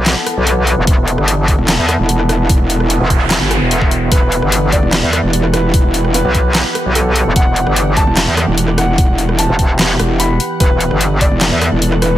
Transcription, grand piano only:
4.12 4.65 B4 loud
4.72 5.46 D5 loud
5.53 6.06 B4 medium
6.14 6.88 B4 medium
6.95 7.29 A4 medium
7.36 7.89 F#5 loud
7.97 8.70 A5 medium
8.78 9.31 F#5 medium
9.39 10.12 A5 medium
10.20 10.53 B5 medium
10.60 11.13 B4 loud
11.21 11.94 D5 medium
12.02 12.17 B4 medium

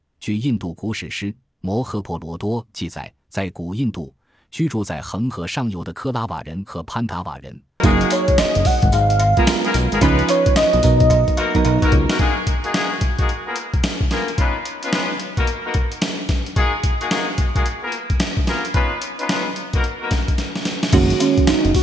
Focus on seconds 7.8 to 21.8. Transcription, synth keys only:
7.84 8.04 F#3 loud
7.84 8.05 A#3 loud
7.84 8.05 D#4 medium
7.84 8.05 G#4 loud
8.11 8.86 F#3 medium
8.11 8.86 A#3 medium
8.11 8.87 D#4 medium
8.11 8.87 G#4 medium
9.38 9.44 G#3 medium
9.38 9.44 B3 medium
9.38 9.44 F4 medium
9.38 9.45 A#4 medium
9.47 9.86 G#3 medium
9.47 9.86 B3 medium
9.47 9.86 F4 medium
9.47 9.86 A#4 medium
10.01 10.22 F3 loud
10.01 10.22 C#4 loud
10.01 10.22 D#4 loud
10.01 10.23 B4 loud
10.29 10.83 F3 medium
10.29 10.84 C#4 medium
10.29 10.82 D#4 medium
10.29 10.84 B4 medium
10.83 11.38 F#3 medium
10.83 11.38 B3 medium
10.83 11.38 D#4 medium
10.83 11.38 A#4 medium
11.55 11.62 F#3 loud
11.55 11.62 B3 medium
11.55 11.62 D#4 medium
11.55 11.62 A#4 loud
11.65 12.04 F#3 medium
11.65 12.04 B3 medium
11.65 12.04 D#4 medium
11.65 12.04 A#4 loud
20.93 21.13 D#3 loud
20.93 21.14 G#3 medium
20.93 21.14 A#3 medium
20.93 21.14 C#4 loud
20.93 21.14 F#4 loud
21.20 21.82 D#3 medium
21.20 21.82 G#3 medium
21.20 21.82 A#3 medium
21.20 21.82 C#4 medium
21.20 21.82 F#4 medium

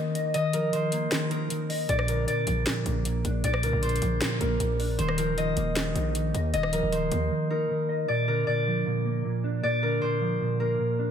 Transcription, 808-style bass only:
1.89 2.26 A#1 loud
2.47 2.66 A#1 loud
2.86 3.23 A#1 loud
3.25 3.43 A#1 loud
3.44 3.65 A#1 loud
3.63 3.72 C2 loud
3.73 4.01 A#1 loud
4.02 4.21 A#1 loud
4.41 4.59 A#1 loud
4.60 4.97 A#1 loud
4.99 5.55 D#1 loud
5.57 5.94 D#1 loud
5.96 6.33 A#1 loud
6.34 6.53 D#2 loud
6.54 6.82 D#1 loud
6.83 7.11 D#1 loud
7.12 7.30 D#2 loud

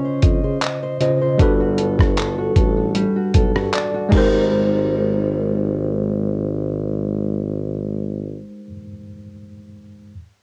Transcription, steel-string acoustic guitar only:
0.00 1.48 C#4 medium
0.00 1.21 G#4 medium
0.00 0.22 D#5 medium
0.05 0.43 C5 medium
0.23 0.60 D#5 medium
0.44 0.82 C5 medium
0.62 0.99 D#5 medium
0.83 1.20 C5 medium
1.01 1.48 D#5 medium
1.22 1.48 C5 medium
1.39 2.94 G3 medium
1.60 1.98 F#4 medium
1.78 2.16 A4 medium
1.99 2.37 F#4 medium
2.17 2.54 A4 medium
2.38 2.76 F#4 medium
2.56 3.33 A4 medium
2.77 3.15 F#4 medium
2.95 4.09 G3 medium
3.16 3.54 F#4 medium
3.34 3.72 A4 medium
3.55 3.93 F#4 medium
3.73 4.12 A4 medium
3.94 4.12 F#4 medium
4.10 8.71 G#3 medium
4.10 8.74 C4 medium
4.15 8.76 G4 medium
4.15 8.78 A#4 medium

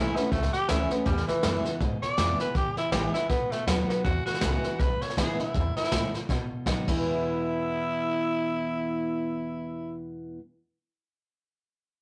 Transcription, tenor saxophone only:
0.00 0.18 E4 loud
0.16 0.31 B3 loud
0.32 0.52 A3 medium
0.53 0.70 G4 loud
0.69 0.90 E4 loud
0.90 1.05 B3 medium
1.06 1.27 G3 medium
1.28 1.64 E3 loud
2.02 2.39 D5 loud
2.40 2.55 B4 medium
2.56 2.77 G4 medium
2.78 2.91 E4 medium
2.92 3.13 G4 medium
3.14 3.29 E4 medium
3.29 3.53 B3 medium
3.51 3.66 A3 medium
3.67 3.88 B3 medium
3.88 4.04 B3 medium
4.04 4.25 F#4 medium
4.26 4.82 F#4 medium
4.80 5.03 B4 medium
5.02 5.17 C#5 medium
5.17 5.38 G#4 medium
5.39 5.75 E4 medium
5.77 6.13 E4 loud
6.88 9.98 E4 loud

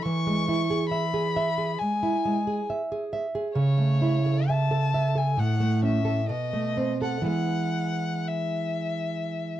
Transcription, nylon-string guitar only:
0.05 1.76 E3 soft
0.27 0.61 G#3 soft
0.48 0.83 E4 soft
0.70 1.05 G#4 soft
0.91 1.26 E5 soft
1.14 1.49 G#4 soft
1.36 1.71 E5 soft
1.58 1.93 G#4 soft
1.81 2.15 G#3 soft
2.03 2.37 E4 soft
2.25 2.59 G#3 soft
2.47 2.81 G#4 soft
2.70 3.03 E5 soft
2.92 3.25 G#4 soft
3.13 3.47 E5 medium
3.35 3.56 G#4 soft
3.55 5.35 C#3 medium
3.78 4.16 A3 soft
4.02 4.40 E4 soft
4.26 4.63 A4 soft
4.50 4.86 E5 soft
4.71 5.07 A4 soft
4.94 5.30 E5 soft
5.15 5.38 A4 soft
5.37 6.26 A2 soft
5.60 5.97 A3 soft
5.83 6.20 C#4 soft
6.05 6.29 A4 soft
6.29 7.24 B2 soft
6.53 6.92 A3 soft
6.77 7.17 C4 soft
7.02 7.27 A4 soft
7.22 9.59 E3 soft
7.22 9.59 G#3 soft
7.22 9.59 B3 soft

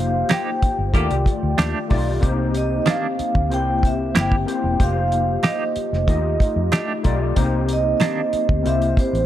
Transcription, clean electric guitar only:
0.29 0.49 A#3 medium
0.29 0.49 D#4 medium
0.29 0.50 G4 medium
1.58 1.77 A3 medium
1.58 1.78 D4 medium
1.58 1.78 G4 medium
2.86 3.06 D#3 medium
2.86 3.06 A#3 medium
2.86 3.06 D4 medium
4.15 4.34 A#3 medium
4.15 4.35 E4 medium
4.15 4.35 G4 medium
5.43 5.63 A#3 medium
5.43 5.63 D#4 medium
5.43 5.63 G4 medium
6.72 6.91 A3 medium
6.72 6.92 D4 medium
6.72 6.92 G4 medium
8.00 8.20 D#3 medium
8.00 8.20 A#3 medium
8.00 8.20 D4 medium

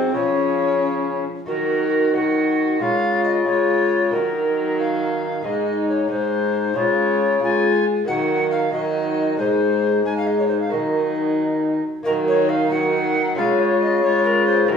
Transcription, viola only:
0.00 0.14 F#3 medium
0.15 1.26 F3 medium
1.49 2.11 F#3 medium
2.15 2.80 F#3 medium
2.81 3.46 G#3 medium
3.48 4.15 G#3 medium
4.13 5.44 F#3 medium
5.45 6.09 G#3 medium
6.11 6.75 G#3 medium
6.76 7.41 G#3 medium
7.42 8.07 G#3 medium
8.08 8.72 F#3 medium
8.74 9.41 F#3 medium
9.40 10.05 G#3 medium
10.06 10.74 G#3 medium
10.72 11.86 F#3 medium
12.06 12.68 F#3 medium
12.72 13.40 F#3 medium
13.39 14.03 G#3 medium
14.04 14.68 G#3 medium
14.70 14.76 F#3 medium

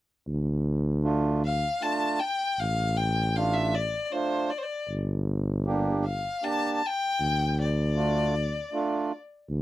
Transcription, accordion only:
1.03 1.42 A3 medium
1.03 1.43 D4 medium
1.03 1.43 F4 medium
1.81 2.20 A3 medium
1.81 2.20 D4 soft
1.81 2.20 F4 medium
3.35 3.74 A3 medium
3.35 3.74 D4 medium
3.35 3.75 F4 medium
4.12 4.51 A3 medium
4.12 4.51 D4 medium
4.12 4.51 F4 medium
5.66 6.05 A#3 medium
5.66 6.05 D4 medium
5.66 6.05 G4 medium
6.43 6.81 A#3 medium
6.43 6.82 D4 soft
6.43 6.82 G4 medium
7.95 8.35 A3 medium
7.95 8.35 D4 soft
7.95 8.35 F4 medium
8.72 9.12 A3 medium
8.72 9.12 D4 medium
8.72 9.12 F4 medium

